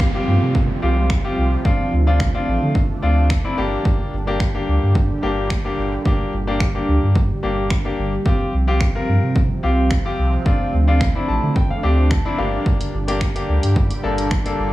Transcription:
0.00 3.54 C3 medium
0.00 3.54 F3 medium
0.00 1.63 G3 medium
0.00 3.54 F4 medium
0.00 1.63 G4 medium
0.00 finger snap loud
0.00 kick loud
0.00 downlifter medium
0.14 0.58 C4 medium
0.14 0.58 F4 medium
0.14 0.58 G4 medium
0.27 0.37 G2 loud
0.42 0.70 C3 medium
0.55 kick loud
0.82 1.20 C2 medium
0.82 1.09 C4 medium
0.82 1.09 F4 medium
0.82 1.09 G4 medium
1.10 finger snap loud
1.10 kick loud
1.24 1.51 C4 medium
1.24 1.51 F4 medium
1.24 1.51 G4 medium
1.37 1.56 C2 medium
1.65 3.56 A3 medium
1.65 1.91 C4 medium
1.65 1.91 D4 medium
1.65 8.22 D4 medium
1.65 1.92 F4 medium
1.65 kick loud
1.92 2.30 D2 loud
2.07 2.24 C4 medium
2.07 2.24 D4 medium
2.07 2.24 F4 loud
2.20 finger snap loud
2.20 kick loud
2.34 2.78 C4 medium
2.34 2.78 D4 medium
2.34 2.78 F4 medium
2.48 2.57 A1 loud
2.62 2.90 D3 medium
2.75 kick loud
3.02 3.40 D2 medium
3.02 3.29 C4 medium
3.02 3.29 D4 medium
3.02 3.29 F4 medium
3.30 finger snap loud
3.30 kick loud
3.44 3.58 C4 medium
3.44 3.56 D4 medium
3.44 3.58 E4 medium
3.57 3.76 G1 medium
3.57 8.22 A#2 medium
3.57 8.22 D3 medium
3.57 10.42 G3 medium
3.57 4.13 A#3 medium
3.57 4.13 D4 medium
3.57 10.42 G4 medium
3.57 4.13 G4 medium
3.85 kick loud
4.13 4.50 G1 loud
4.27 4.44 A#3 medium
4.27 4.44 D4 medium
4.27 4.44 G4 medium
4.40 finger snap loud
4.40 kick loud
4.54 4.98 A#3 medium
4.54 4.98 D4 medium
4.54 4.98 G4 medium
4.68 4.78 D2 loud
4.82 5.10 G2 medium
4.95 kick loud
5.22 5.60 G1 medium
5.22 5.49 A#3 medium
5.22 5.49 D4 medium
5.22 5.49 G4 medium
5.50 finger snap loud
5.50 kick loud
5.65 5.91 A#3 medium
5.65 5.91 D4 medium
5.65 5.91 G4 medium
5.78 5.97 G1 medium
6.05 6.32 A#3 medium
6.05 6.32 D4 medium
6.05 6.32 G4 medium
6.05 kick loud
6.33 6.70 G1 loud
6.47 6.64 A#3 medium
6.47 6.65 D4 medium
6.47 6.65 G4 loud
6.60 finger snap loud
6.60 kick loud
6.75 7.18 A#3 medium
6.75 7.18 D4 medium
6.75 7.19 G4 medium
6.88 6.98 D2 loud
7.03 7.30 G2 medium
7.15 kick loud
7.43 7.81 G1 medium
7.43 7.69 A#3 medium
7.43 7.70 D4 medium
7.43 7.70 G4 medium
7.70 finger snap loud
7.70 kick loud
7.85 8.11 A#3 medium
7.85 8.11 D4 medium
7.85 8.12 G4 medium
7.98 8.17 G1 medium
8.25 12.34 C3 medium
8.25 12.34 F3 medium
8.25 8.52 C4 medium
8.25 12.34 C4 medium
8.25 8.52 F4 medium
8.25 8.52 G4 medium
8.25 kick loud
8.53 8.91 C2 medium
8.67 8.85 C4 medium
8.67 8.85 F4 medium
8.67 8.85 G4 loud
8.81 finger snap loud
8.81 kick loud
8.95 9.39 C4 medium
8.95 9.39 F4 medium
8.95 9.39 A#4 medium
9.08 9.18 G2 loud
9.23 9.50 C3 medium
9.36 kick loud
9.63 10.01 C2 medium
9.63 9.90 C4 medium
9.63 9.90 F4 medium
9.63 9.90 G4 medium
9.91 finger snap loud
9.91 kick loud
10.05 10.32 C4 medium
10.05 10.32 F4 medium
10.05 10.32 G4 medium
10.18 10.37 C2 medium
10.45 12.37 A3 medium
10.45 10.72 C4 medium
10.45 10.72 D4 medium
10.45 14.73 D4 medium
10.45 10.72 F4 medium
10.45 kick loud
10.73 11.11 D2 loud
10.88 11.05 C4 medium
10.88 11.05 D4 medium
10.88 11.05 F4 medium
11.01 finger snap loud
11.01 kick loud
11.15 11.59 C4 medium
11.15 11.59 D4 medium
11.15 11.59 E4 medium
11.28 11.38 A1 loud
11.28 11.54 A5 medium
11.43 11.70 D3 medium
11.56 11.69 G5 medium
11.56 kick loud
11.70 12.08 F5 medium
11.83 12.21 D2 medium
11.83 12.10 C4 medium
11.83 12.10 D4 medium
11.83 12.10 G4 medium
12.11 12.37 A5 medium
12.11 finger snap loud
12.11 kick loud
12.25 12.38 C4 medium
12.25 12.37 D4 medium
12.25 12.39 E4 medium
12.38 12.57 G1 medium
12.38 14.73 A#2 medium
12.38 14.73 D3 medium
12.38 14.73 G3 medium
12.38 12.93 A#3 medium
12.38 12.93 D4 medium
12.38 12.94 G4 medium
12.38 14.56 G4 medium
12.38 12.64 F5 medium
12.66 kick loud
12.81 closed hi-hat medium
12.93 13.31 G1 loud
13.08 13.25 A#3 medium
13.08 13.25 D4 medium
13.08 13.25 G4 loud
13.08 closed hi-hat medium
13.21 finger snap loud
13.21 kick loud
13.35 13.79 A#3 medium
13.35 13.79 D4 medium
13.35 13.79 G4 medium
13.35 closed hi-hat medium
13.48 13.58 D2 loud
13.63 13.91 G2 medium
13.63 closed hi-hat medium
13.76 kick loud
13.91 closed hi-hat medium
14.03 14.41 G1 medium
14.03 14.30 A#3 medium
14.03 14.30 D4 medium
14.03 14.30 A4 medium
14.18 closed hi-hat medium
14.31 finger snap loud
14.31 kick loud
14.45 14.72 A#3 medium
14.45 14.72 D4 medium
14.45 14.72 A4 medium
14.45 closed hi-hat medium
14.59 14.73 G1 medium
14.59 14.73 F4 medium

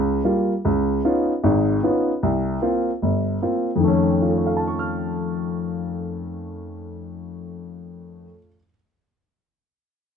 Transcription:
0.00 0.19 C#2 medium
0.24 0.52 G3 soft
0.24 0.52 A#3 soft
0.24 0.52 F4 medium
0.65 0.99 C#2 medium
1.04 1.31 B3 soft
1.04 1.31 C#4 soft
1.04 1.31 D#4 soft
1.04 1.32 F4 medium
1.44 1.78 G#1 medium
1.44 1.78 G#2 medium
1.83 2.10 B3 medium
1.83 2.11 C#4 soft
1.83 2.11 D#4 soft
1.83 2.11 F4 medium
2.23 2.57 C2 medium
2.62 2.89 A#3 soft
2.62 2.90 C4 soft
2.62 2.90 F4 medium
3.02 3.37 G1 medium
3.42 3.69 A#3 soft
3.42 3.70 C4 soft
3.42 3.70 F4 soft
3.76 8.24 F2 medium
3.80 8.29 D#3 medium
3.80 8.33 A3 medium
3.88 8.36 C#4 medium
4.22 8.46 F4 soft
4.30 8.50 A4 soft
4.38 8.54 C#5 soft
4.46 8.58 F5 soft
4.57 8.63 A5 soft
4.67 8.69 C#6 soft
4.79 8.74 F6 soft

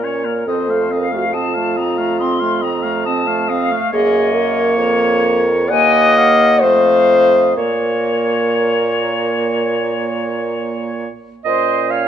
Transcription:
0.00 0.42 A#2 medium
0.00 0.27 C#4 medium
0.00 0.49 A#4 medium
0.00 0.46 C#5 medium
0.04 0.26 C#5 medium
0.25 0.46 A#3 soft
0.25 0.47 A#4 soft
0.47 3.76 F2 medium
0.47 0.70 C4 medium
0.47 1.00 A4 medium
0.47 0.92 C5 medium
0.47 0.72 D#5 medium
0.69 0.93 A3 medium
0.69 0.93 F5 medium
0.91 1.14 C4 medium
0.91 1.13 D#5 medium
0.91 1.35 F5 medium
0.99 1.09 A#4 medium
1.08 1.18 A4 medium
1.08 1.33 F5 soft
1.13 1.34 A3 medium
1.13 1.27 F#4 medium
1.26 1.33 A4 medium
1.33 1.58 C4 medium
1.33 3.46 F4 loud
1.33 1.55 D#5 medium
1.33 1.78 A5 medium
1.54 1.80 A3 medium
1.54 1.78 F5 medium
1.76 2.01 C4 medium
1.76 1.99 D#5 medium
1.76 2.22 A#5 medium
1.97 2.20 A3 medium
1.97 2.18 F5 medium
2.19 2.44 C4 medium
2.19 2.41 D#5 medium
2.19 2.64 C6 medium
2.40 2.65 A3 medium
2.40 2.63 F5 medium
2.61 2.86 C4 medium
2.61 2.84 D#5 medium
2.61 3.07 A#5 medium
2.82 3.07 A3 medium
2.82 3.04 F5 medium
3.05 3.30 C4 medium
3.05 3.29 D#5 medium
3.05 3.51 A5 medium
3.27 3.52 A3 medium
3.27 3.49 F5 medium
3.48 3.73 C4 medium
3.48 3.73 D#5 medium
3.48 3.92 F5 medium
3.71 3.93 A3 medium
3.71 3.92 F5 medium
3.92 4.79 F#2 medium
3.92 5.54 A#3 medium
3.92 4.36 G#4 loud
3.92 5.70 C#5 medium
3.92 4.75 D#5 medium
4.35 5.72 A#4 loud
4.76 5.72 F2 medium
4.76 5.39 C#5 medium
5.69 6.64 D#2 medium
5.69 6.64 A#3 medium
5.69 6.63 D#5 loud
5.69 6.19 F#5 medium
5.69 6.18 G#5 medium
6.16 6.50 F5 medium
6.16 6.65 F#5 medium
6.61 7.57 F2 medium
6.61 7.57 A3 medium
6.61 7.56 C5 loud
6.61 7.56 D#5 medium
6.61 7.56 F5 medium
7.57 11.08 A#2 medium
7.57 11.08 A#3 medium
7.57 10.95 A#4 loud
7.57 10.95 C#5 medium
7.57 11.08 C#5 medium
11.45 12.07 A#2 medium
11.45 12.07 C#4 medium
11.45 11.94 C5 medium
11.45 11.92 D#5 loud
11.91 12.07 C#5 medium
11.91 12.07 F5 medium

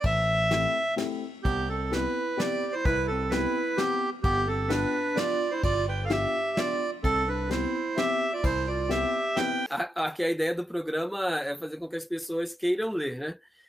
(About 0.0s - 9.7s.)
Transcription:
0.03 0.65 A1 medium
0.03 0.94 E5 loud
0.03 kick medium
0.03 ride soft
0.51 0.75 A3 medium
0.51 0.75 C4 soft
0.51 0.75 E4 medium
0.51 0.75 G4 medium
0.51 snare medium
0.51 ride soft
0.96 1.21 A3 medium
0.96 1.21 C4 medium
0.96 1.22 E4 medium
0.96 1.21 G4 medium
0.96 snare medium
0.96 ride medium
1.43 2.06 C2 medium
1.43 1.66 B3 medium
1.43 1.69 G4 loud
1.43 kick medium
1.43 ride soft
1.69 1.91 C4 medium
1.69 1.93 A4 medium
1.91 2.15 B3 medium
1.91 2.16 C4 soft
1.91 2.16 E4 soft
1.91 2.36 E4 medium
1.91 2.16 G4 medium
1.91 2.40 B4 medium
1.91 snare medium
1.91 ride soft
2.37 2.62 B3 medium
2.37 2.61 C4 soft
2.37 2.62 E4 medium
2.37 2.62 G4 medium
2.37 2.72 G4 medium
2.37 2.75 D5 loud
2.37 snare medium
2.37 ride soft
2.73 2.85 E4 medium
2.73 2.85 C5 medium
2.85 3.45 C2 medium
2.85 3.08 E4 medium
2.85 3.07 B4 loud
2.85 kick medium
2.85 ride soft
3.08 3.31 C4 medium
3.08 3.32 A4 medium
3.30 3.55 B3 medium
3.30 3.55 C4 medium
3.30 3.55 E4 medium
3.30 3.76 E4 medium
3.30 3.55 G4 medium
3.30 3.79 B4 medium
3.30 snare medium
3.30 ride soft
3.77 4.01 B3 medium
3.77 4.11 B3 medium
3.77 4.01 C4 soft
3.77 4.01 E4 medium
3.77 4.10 G4 loud
3.77 4.01 G4 medium
3.77 snare medium
3.77 ride soft
4.23 4.84 G1 medium
4.23 4.46 B3 medium
4.23 4.48 G4 loud
4.23 kick loud
4.23 ride medium
4.47 4.69 C4 medium
4.47 4.71 A4 medium
4.69 4.93 B3 medium
4.69 4.94 D4 medium
4.69 5.14 D4 medium
4.69 4.93 F4 soft
4.69 4.94 G4 medium
4.69 5.18 B4 medium
4.69 snare medium
4.69 ride soft
5.15 5.40 B3 soft
5.15 5.40 D4 medium
5.15 5.40 F4 medium
5.15 5.51 F4 medium
5.15 5.40 G4 medium
5.15 5.53 D5 loud
5.15 snare medium
5.15 ride soft
5.51 5.63 E4 medium
5.51 5.62 C5 medium
5.63 6.25 G1 medium
5.63 5.86 F4 medium
5.63 5.86 D5 loud
5.63 kick medium
5.63 ride medium
5.89 6.03 B4 medium
5.89 6.05 G5 medium
6.05 6.11 A4 medium
6.05 6.12 F5 medium
6.10 6.34 B3 soft
6.10 6.34 D4 soft
6.10 6.34 F4 medium
6.10 6.34 G4 medium
6.10 6.55 G4 medium
6.10 6.59 E5 loud
6.10 snare medium
6.10 ride soft
6.57 6.81 B3 medium
6.57 6.81 D4 soft
6.57 6.82 F4 soft
6.57 6.91 F4 medium
6.57 6.81 G4 medium
6.57 6.91 D5 loud
6.57 snare medium
6.57 ride soft
7.04 7.65 C2 medium
7.04 7.26 C4 medium
7.04 7.29 A4 loud
7.04 kick medium
7.04 ride soft
7.27 7.49 D4 medium
7.27 7.50 B4 medium
7.50 7.74 B3 medium
7.50 7.74 C4 medium
7.50 7.74 E4 soft
7.50 7.95 E4 medium
7.50 7.74 G4 medium
7.50 7.99 C5 medium
7.50 snare medium
7.50 ride soft
7.96 8.21 B3 soft
7.96 8.21 C4 medium
7.96 8.21 E4 soft
7.96 8.21 G4 medium
7.96 8.30 G4 medium
7.96 8.33 E5 loud
7.96 snare medium
7.96 ride soft
8.33 8.42 F4 medium
8.33 8.45 D5 medium
8.42 9.04 C2 medium
8.42 8.65 E4 medium
8.42 8.69 C5 loud
8.42 kick medium
8.42 ride medium
8.68 8.89 F4 medium
8.68 8.91 D5 medium
8.88 9.13 B3 medium
8.88 9.13 C4 medium
8.88 9.13 E4 soft
8.88 9.13 G4 medium
8.88 9.34 G4 medium
8.88 9.38 E5 medium
8.88 snare medium
8.88 ride soft
9.36 9.60 B3 medium
9.36 9.60 C4 medium
9.36 9.60 E4 medium
9.36 9.60 G4 medium
9.36 9.66 B4 medium
9.36 9.66 G5 loud
9.36 snare medium
9.36 ride soft

